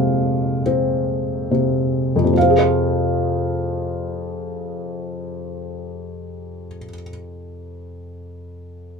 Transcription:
felt piano
Already playing: F2 C3 G#3 C4 F5 G5
0.66 C4
1.51 C3
2.16 F2
2.24 C3
2.33 F3
2.37 F5
2.42 C4
2.50 G#4
2.58 C5

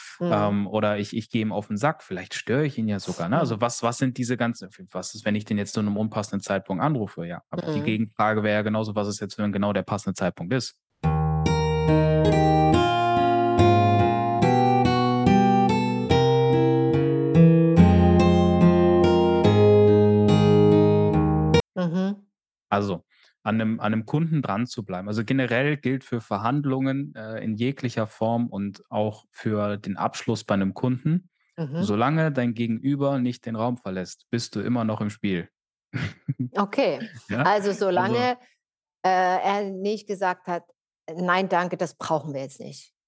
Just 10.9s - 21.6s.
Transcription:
steel-string acoustic guitar
11.03 D#2
11.46 A#4
11.88 D#3 D#4
12.25 G#4
12.32 G4
12.72 A#2 F4
13.16 C#4
13.58 G#2 F4
13.99 A#2
14.42 B2 G4
14.85 F#4
15.26 G3 G4
15.69 A4
16.10 C3 A#4
16.53 E4
16.93 C#3
17.35 E3
17.76 F2 F3 G#3 C4 G#4
18.19 C5
18.61 F3 C4
19.04 A#4
19.44 G#2 G#4
19.87 D#4
20.28 D#3 G#4
20.71 D#4
21.13 D#2
21.54 A#4

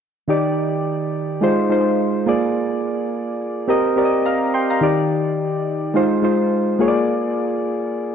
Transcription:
synth keys
0.28 D#3 D#4 G4 D5
1.41 G#3 D#4 F4 C5
1.69 G#3 D#4 F4 C5
2.26 A#3 F4 G#4 D5
3.67 C4 G4 A#4 D#5
3.96 C4 G4 A#4 D5
4.05 D#5
4.25 F5 A#5
4.54 G5 C6
4.70 F5 A#5
4.81 D#3 D#4 G4 D5
5.94 G#3 D#4 F4 C5
6.22 G#3 D#4 F4 C5
6.79 A#3 F4 G#4 C#5
6.88 D5

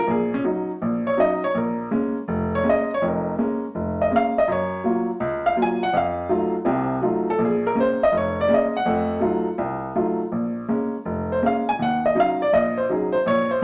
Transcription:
upright piano
0.07 A#1 G#4
0.34 C#4
0.44 F#3 C#4 D#4
0.82 A#1
1.07 C#5
1.17 F#3 C#4 D#4 D#5
1.44 C#5
1.55 A#1 A#4
1.91 G#3 A#3 C#4
2.28 F1
2.55 C#5
2.64 G#3 A#3 C#4
2.69 D#5
2.94 C#5
3.02 F1 F2
3.08 A#4
3.38 G#3 A#3 C#4
3.75 F1
4.02 D#5
4.11 G#3 A#3 C#4
4.16 F5
4.38 D#5
4.48 F#2
4.52 C#5
4.84 F#3 A#3 F4
5.20 C#2
5.46 F5
5.56 F#3 A#3 F4
5.62 G#5
5.83 F#5
5.93 F2 F5
6.29 F#3 A3 D#4 F4
6.65 C2 C3
7.02 F#3 A3 D#4 F4
7.30 A4
7.38 A#1
7.45 G#4
7.67 A#4
7.75 G#3 A#3 C#4
7.80 C5
8.03 D#5
8.12 F1
8.17 C#5
8.41 D5
8.48 G#3 A#3 C#4
8.54 D#5
8.77 F#5
8.85 F2 A3
9.20 F#3 A3 D#4 F4
9.58 C2
9.95 F#3 A3 D#4 F4
10.32 A#1
10.68 G#3 A#3 C#4
11.05 F1
11.32 C5
11.42 G#3 A#3 C#4
11.46 F5
11.69 G#5
11.79 D#2 F#5
12.06 D#5
12.15 F#3 C#4 D#4
12.20 F5
12.42 D5
12.53 A#1 D#5
12.78 C5
12.90 F#3 C#4 D#4 G#4
13.12 C5
13.26 A#1 C#5
13.51 C5

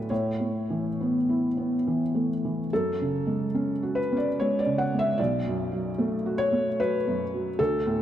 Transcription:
felt piano
Already playing: A2 F#3 A3 D4 F#4 B4 D5
0.10 A2 C#5
0.40 A3
0.70 E3
1.01 B3
1.29 E4
1.57 B3
1.87 E3
2.15 A3
2.45 E3
2.73 F#2 A4
3.01 C#3
3.27 G#3
3.55 C#4
3.83 F#4
3.95 B4
4.12 C#4
4.17 D5
4.40 G#3 C#5
4.59 D5
4.66 C#3
4.78 F#5
4.94 G#3
4.99 E5
5.18 B1 D5
5.47 F#2
5.72 F#3
5.98 A3
6.26 F#4
6.38 C#5
6.52 A3
6.80 F#3 B4
7.07 F#2
7.34 F#3
7.59 D2 A4
7.86 A2

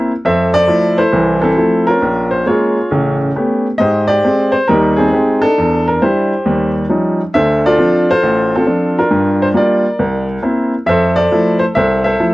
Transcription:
grand piano
Already playing: A#3 C4 E4
0.25 F2 A4 C5 E5
0.54 A4 D5
0.67 F3 A3 E4
0.98 E4 A4 C5
1.13 C2 E3
1.42 C4 E4 A4
1.57 F3 A3 E4
1.87 C#4 F4 A#4
2.02 A#1
2.31 C5
2.46 G#3 A#3 C#4 F4 G#4 C#5
2.91 A1 C#3
3.36 A3 B3 C#4 G4
3.78 G#2 G4 C5 D#5
4.08 G4 D5
4.24 G#3 C4 G4
4.52 C5
4.68 D#2 G3 D#4 G4 A#4
4.96 C4 D#4 G#4
5.13 G#3 C4 G4
5.42 D4 A4
5.58 E2
5.88 A#4
6.02 G3 D4 E4 G4 C5
6.46 D#2 G3
6.89 F3 G3 C#4 D#4
7.34 D2 D3 A4 C5 E5
7.66 F4 A4 D5
7.78 F3 C4 D4
8.11 F4 A4 C5
8.23 A1
8.56 C4 F4 A4
8.66 F3 C4 D4
8.99 D4 F4 A#4
9.11 G2
9.42 C5
9.54 G3 A#3 F4 A#4 D5
9.99 C2
10.43 A#3 C4 E4
10.86 F2 A4 C5 E5
11.16 A4 D5
11.31 F3 A3 E4
11.59 C5
11.75 C2 A4 C5 E5
12.04 A4 C5 E5
12.20 F3 A3 E4

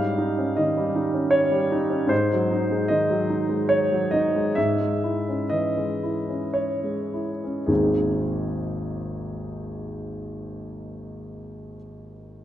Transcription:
grand piano
Already playing: G#2 G3 F5
0.18 D#4
0.38 C#4
0.57 D#3 D#5
0.77 G3
0.96 D#4
1.14 C#4
1.31 C#5
1.51 G3
1.72 D#4
1.90 C#4
2.07 G#2 C5
2.33 F#3
2.51 D#4
2.71 G#3
2.88 D#3 D#5
3.10 F#3
3.30 D#4
3.49 G#3
3.69 C#5
3.92 F#3
4.11 D#4 D#5
4.36 G#3
4.55 G#2 E5
4.81 G#3
5.04 E4
5.29 C#4
5.50 E3 D#5
5.77 G#3
6.03 E4
6.29 C#4
6.54 C#5
6.84 G#3
7.14 E4
7.44 C#4
7.66 G#1 D#2 G#3 C4 D#4 G#4

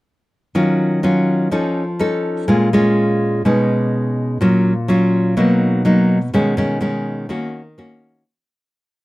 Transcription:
nylon-string guitar
0.55 D#3 F#3 C#4 F4
1.03 F#3 C#4 F4
1.51 F3 C#4 D#4 A4
1.99 C#4 D#4 A4
2.48 A#2 G#3 C#4 F4
2.73 G#3 C#4 F4
3.45 B2 G#3 C#4 D#4
4.41 A#2 F#3 C#4 F4
4.88 F#3 C#4 F4
5.37 B2 F#3 A#3 D#4
5.85 F#3 A#3 D#4
6.34 B2 D#3 G#3 C#4
6.57 D#3 G#3 C#4
6.81 D#3 G#3 C#4
7.29 D#3 A#3 C#4 F#4
7.78 A#3 C#4 F#4

